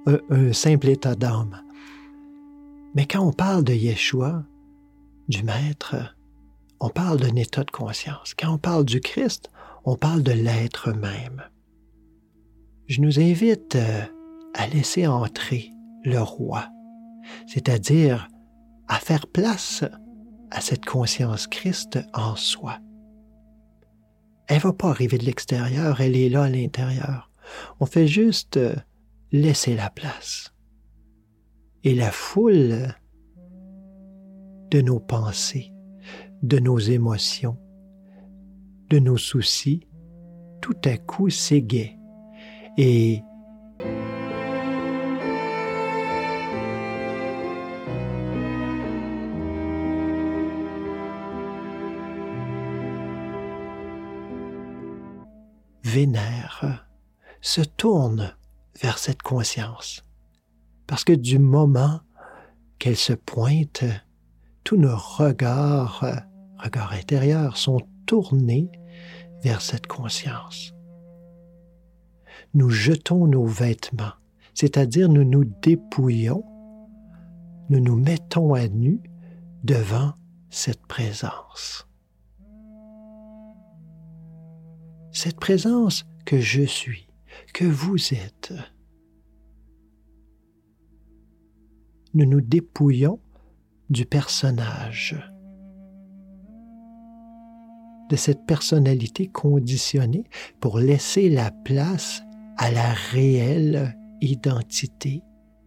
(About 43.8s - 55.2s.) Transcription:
X:1
M:12/8
L:1/16
Q:3/8=41
K:Em
V:1 name="Violin"
c6 d2 c2 d2 c6 B2 ^d2 F2 | G16- G4- G z3 |]
V:2 name="Cello"
C6 A6 G4 =F2 ^D6 | ^D6 E16 z2 |]
V:3 name="Grand piano"
A,,2 [CA]2 [EA]2 [EA]2 [CA]2 [EA]2 A,,2 [CA]2 [=FA]2 B,,,2 [B,A]2 [^FA]2 | E,,2 [B,G]2 [EG]2 [EG]2 [B,G]2 [EG]2 B,,2 [B,G]2 [EG]2 [EG]2 [B,G]2 [EG]2 |]
V:4 name="Viola" clef=bass
E,12 =F,6 ^F,2 B,2 A,2 | G,24 |]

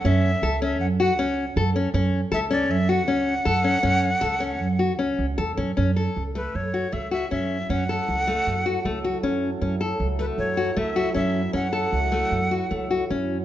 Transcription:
X:1
M:5/4
L:1/8
Q:1/4=156
K:F#m
V:1 name="Flute"
e3 e f f3 z2 | z2 e d e f4- f- | f8 z2 | z3 B c2 e e e2 |
f8 z2 | z3 B c2 e2 e2 | f8 z2 |]
V:2 name="Ambient pad"
z8 z2 | z8 z2 | z8 z2 | [F,EA]8- [F,EA]2- |
[F,EA]8- [F,EA]2- | [F,EA]8- [F,EA]2- | [F,EA]8- [F,EA]2 |]
V:3 name="Nylon-string guitar"
C2 A C2 F C2 A C | C2 A C2 F C2 A C | C2 A C2 F C2 A C | C A2 A,2 F A, F C2 |
C A2 A,2 F A, F C2 | C A2 A,2 F A, F C2 | C A2 A,2 F A, F C2 |]
V:4 name="Upright bass" clef=bass
F,,2 C,,2 F,,2 C,,2 F,,2 | F,,2 C,,2 F,,2 C,,2 F,,2 | F,,2 C,,2 F,,2 C,, C,, E,, F,, | F,,2 C,,2 F,,2 C,,2 F,,2 |
F,,2 C,,2 F,,2 C,,2 F,,2 | F,,2 C,,2 F,,2 C,,2 F,,2 | F,,2 C,,2 F,,2 C,,2 F,,2 |]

